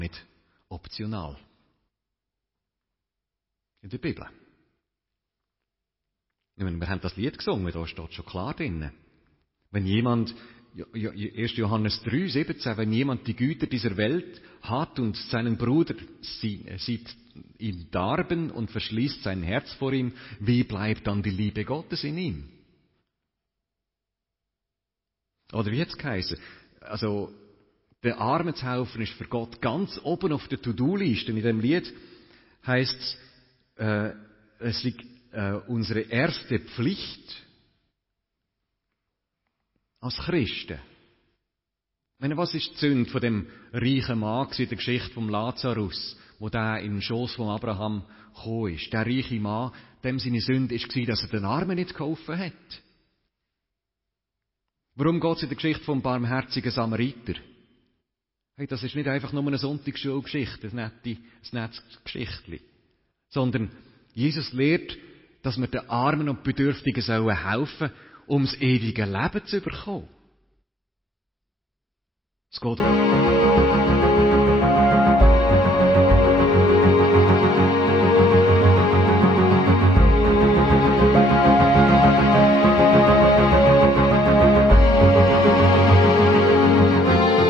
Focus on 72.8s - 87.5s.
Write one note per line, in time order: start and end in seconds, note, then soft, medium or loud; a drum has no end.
72.80 72.89 C#2 soft
72.80 72.89 C#3 soft
72.80 72.89 F3 soft
72.80 75.17 G#3 soft
72.80 75.16 C#4 soft
72.80 75.17 C#4 soft
72.80 75.17 F4 medium
72.80 74.00 A#4 medium
72.80 75.17 C#5 soft
73.12 73.19 C#2 soft
73.12 73.19 C#3 soft
73.12 73.18 F3 soft
73.27 73.34 C#2 soft
73.27 73.33 C#3 soft
73.27 73.33 F3 soft
73.42 73.48 C#2 soft
73.42 73.48 C#3 soft
73.42 73.48 F3 soft
73.56 73.63 C#2 soft
73.56 73.63 C#3 soft
73.56 73.62 F3 soft
73.71 73.78 C#2 soft
73.71 73.78 C#3 soft
73.71 73.78 F3 soft
73.87 73.93 C#2 soft
73.87 73.93 C#3 soft
73.87 73.93 F3 soft
74.01 74.08 C#2 soft
74.01 74.07 C#3 soft
74.01 74.08 F3 soft
74.01 74.60 G#4 medium
74.17 74.23 C#2 soft
74.17 74.23 C#3 soft
74.17 74.23 F3 soft
74.31 74.38 C#2 soft
74.31 74.37 C#3 soft
74.31 74.37 F3 soft
74.47 74.53 C#2 soft
74.47 74.53 C#3 soft
74.47 74.53 F3 soft
74.62 74.68 C#2 soft
74.62 74.68 C#3 soft
74.62 74.68 F3 soft
74.62 75.23 F5 medium
74.76 74.82 C#2 soft
74.76 74.82 C#3 soft
74.76 74.83 F3 soft
74.92 74.97 C#2 soft
74.92 74.97 C#3 soft
74.92 74.97 F3 soft
75.06 75.12 C#2 soft
75.06 75.12 C#3 soft
75.06 75.12 F3 soft
75.20 75.27 F#2 soft
75.20 75.27 C#3 soft
75.20 75.27 F#3 soft
75.20 79.92 G#3 soft
75.20 79.93 G#3 soft
75.20 79.92 A#3 soft
75.20 79.92 C#4 soft
75.20 79.96 F#4 soft
75.20 79.96 A#4 soft
75.20 76.41 C#5 medium
75.20 taiko soft
75.50 75.56 F#2 soft
75.50 75.56 C#3 soft
75.50 75.56 F#3 soft
75.65 75.71 F#2 soft
75.65 75.71 C#3 soft
75.65 75.71 F#3 soft
75.80 75.86 F#2 soft
75.80 75.86 C#3 soft
75.80 75.86 F#3 soft
75.95 76.01 F#2 soft
75.95 76.01 C#3 soft
75.95 76.01 F#3 soft
76.09 76.16 F#2 soft
76.09 76.15 C#3 soft
76.09 76.16 F#3 soft
76.09 taiko soft
76.24 76.31 F#2 soft
76.24 76.30 C#3 soft
76.24 76.30 F#3 soft
76.39 76.46 F#2 soft
76.39 76.45 C#3 soft
76.39 76.45 F#3 soft
76.39 77.58 G#4 medium
76.54 76.60 F#2 soft
76.54 76.60 C#3 soft
76.54 76.60 F#3 soft
76.69 76.75 F#2 soft
76.69 76.75 C#3 soft
76.69 76.75 F#3 soft
76.83 76.90 F#2 soft
76.83 76.90 C#3 soft
76.83 76.90 F#3 soft
76.99 77.05 F#2 soft
76.99 77.05 C#3 soft
76.99 77.05 F#3 soft
77.14 77.20 F#2 soft
77.14 77.20 C#3 soft
77.14 77.20 F#3 soft
77.28 77.34 F#2 soft
77.28 77.35 C#3 soft
77.28 77.35 F#3 soft
77.43 77.49 F#2 soft
77.43 77.49 C#3 soft
77.43 77.49 F#3 soft
77.57 77.64 F#2 soft
77.57 77.64 C#3 soft
77.57 77.63 F#3 soft
77.57 78.79 A#4 medium
77.87 77.94 F#2 soft
77.87 77.93 C#3 soft
77.87 77.94 F#3 soft
78.02 78.09 F#2 soft
78.02 78.08 C#3 soft
78.02 78.08 F#3 soft
78.17 78.24 F#2 soft
78.17 78.24 C#3 soft
78.17 78.23 F#3 soft
78.32 78.39 F#2 soft
78.32 78.38 C#3 soft
78.32 78.38 F#3 soft
78.47 78.54 F#2 soft
78.47 78.54 C#3 soft
78.47 78.53 F#3 soft
78.62 78.69 F#2 soft
78.62 78.68 C#3 soft
78.62 78.68 F#3 soft
78.77 78.84 F#2 soft
78.77 78.83 C#3 soft
78.77 78.83 F#3 soft
78.77 79.38 G#4 medium
78.92 78.99 F#2 soft
78.92 78.98 C#3 soft
78.92 78.98 F#3 soft
79.07 79.13 F#2 medium
79.07 79.13 C#3 medium
79.07 79.13 F#3 medium
79.22 79.28 F#2 soft
79.22 79.28 C#3 soft
79.22 79.28 F#3 soft
79.37 79.43 F#2 soft
79.37 79.43 C#3 soft
79.37 79.43 F#3 soft
79.37 79.66 F#4 medium
79.51 79.58 F#2 soft
79.51 79.57 C#3 soft
79.51 79.57 F#3 soft
79.66 79.72 F#2 soft
79.66 79.73 C#3 soft
79.66 79.73 F#3 soft
79.82 79.87 F#2 soft
79.82 79.88 C#3 soft
79.82 79.88 F#3 soft
79.95 80.02 C#2 medium
79.95 80.02 C#3 medium
79.95 80.02 F3 medium
79.95 84.67 G#3 soft
79.95 84.67 G#3 medium
79.95 84.69 C#4 soft
79.95 84.67 C#4 medium
79.95 84.71 F4 soft
79.95 84.71 G#4 medium
79.95 81.16 G#4 medium
79.95 taiko soft
80.26 80.32 C#2 soft
80.26 80.32 C#3 soft
80.26 80.32 F3 soft
80.41 80.47 C#2 soft
80.41 80.47 C#3 soft
80.41 80.47 F3 soft
80.55 80.61 C#2 medium
80.55 80.62 C#3 soft
80.55 80.61 F3 soft
80.70 80.76 C#2 soft
80.70 80.77 C#3 soft
80.70 80.77 F3 soft
80.85 80.91 C#2 soft
80.85 80.91 C#3 soft
80.85 80.91 F3 soft
80.99 81.06 C#2 soft
80.99 81.06 C#3 medium
80.99 81.05 F3 soft
81.15 81.21 C#2 soft
81.15 81.21 C#3 soft
81.15 81.21 F3 soft
81.15 82.33 F5 medium
81.30 81.36 C#2 soft
81.30 81.36 C#3 soft
81.30 81.36 F3 soft
81.45 81.51 C#2 medium
81.45 81.51 C#3 medium
81.45 81.51 F3 medium
81.60 81.66 C#2 soft
81.60 81.66 C#3 soft
81.60 81.66 F3 soft
81.75 81.81 C#2 soft
81.75 81.81 C#3 soft
81.75 81.81 F3 soft
81.89 81.96 C#2 medium
81.89 81.95 C#3 medium
81.89 81.95 F3 soft
82.04 82.10 C#2 soft
82.04 82.10 C#3 medium
82.04 82.10 F3 soft
82.18 82.25 C#2 soft
82.18 82.25 C#3 soft
82.18 82.24 F3 soft
82.33 82.40 C#2 medium
82.33 82.40 C#3 medium
82.33 82.39 F3 medium
82.33 83.54 D#5 medium
82.63 82.70 C#2 soft
82.63 82.69 C#3 soft
82.63 82.69 F3 soft
82.78 82.85 C#2 soft
82.78 82.84 C#3 soft
82.78 82.84 F3 soft
82.93 83.00 C#2 medium
82.93 82.99 C#3 medium
82.93 82.99 F3 medium
83.08 83.14 C#2 soft
83.08 83.14 C#3 soft
83.08 83.14 F3 soft
83.22 83.29 C#2 soft
83.22 83.28 C#3 soft
83.22 83.28 F3 soft
83.38 83.44 C#2 medium
83.38 83.44 C#3 medium
83.38 83.44 F3 medium
83.52 83.58 C#2 soft
83.52 83.58 C#3 soft
83.52 83.58 F3 soft
83.52 84.13 C#5 medium
83.67 83.73 C#2 soft
83.67 83.73 C#3 soft
83.67 83.73 F3 soft
83.82 83.88 C#2 medium
83.82 83.88 C#3 medium
83.82 83.88 F3 medium
83.96 84.03 C#2 soft
83.96 84.02 C#3 soft
83.96 84.03 F3 soft
84.11 84.18 C#2 soft
84.11 84.17 C#3 soft
84.11 84.17 F3 soft
84.11 84.72 D#5 medium
84.26 84.33 C#2 medium
84.26 84.32 C#3 medium
84.26 84.32 F3 medium
84.41 84.47 C#2 soft
84.41 84.47 C#3 soft
84.41 84.47 F3 soft
84.56 84.62 C#2 soft
84.56 84.62 C#3 soft
84.56 84.62 F3 medium
84.70 84.77 F#2 medium
84.70 84.76 C#3 medium
84.70 84.76 G#3 medium
84.70 87.05 G#3 medium
84.70 87.04 A#3 medium
84.70 87.04 C#4 medium
84.70 87.05 C#4 medium
84.70 87.09 F#4 medium
84.70 87.09 A#4 medium
84.70 85.89 C#5 medium
84.70 taiko soft
85.00 85.07 F#2 soft
85.00 85.06 C#3 soft
85.00 85.07 G#3 soft
85.15 85.22 F#2 soft
85.15 85.22 C#3 soft
85.15 85.21 G#3 soft
85.30 85.37 F#2 medium
85.30 85.36 C#3 medium
85.30 85.36 G#3 medium
85.44 85.52 F#2 soft
85.44 85.51 C#3 soft
85.44 85.51 G#3 soft
85.59 85.67 F#2 soft
85.59 85.65 C#3 soft
85.59 85.65 G#3 soft
85.74 85.81 F#2 medium
85.74 85.80 C#3 soft
85.74 85.80 G#3 soft
85.88 85.96 F#2 soft
85.88 85.95 C#3 soft
85.88 85.95 G#3 soft
85.88 87.06 G#4 medium
86.03 86.12 F#2 soft
86.03 86.09 C#3 soft
86.03 86.10 G#3 soft
86.18 86.26 F#2 medium
86.18 86.24 C#3 soft
86.18 86.25 G#3 soft
86.33 86.41 F#2 soft
86.33 86.40 C#3 soft
86.33 86.40 G#3 soft
86.47 86.56 F#2 soft
86.47 86.53 C#3 soft
86.47 86.54 G#3 soft
86.62 86.71 F#2 soft
86.62 86.69 C#3 soft
86.62 86.69 G#3 soft
86.77 86.85 F#2 soft
86.77 86.83 C#3 soft
86.77 86.84 G#3 soft
86.93 87.00 F#2 soft
86.93 86.99 C#3 soft
86.93 86.99 G#3 soft
87.07 87.15 F2 soft
87.07 87.13 C3 medium
87.07 87.14 F3 medium
87.07 87.50 C4 soft
87.07 87.50 F4 soft
87.07 87.50 A4 medium
87.38 87.44 F2 soft
87.38 87.44 C3 soft
87.38 87.44 F3 soft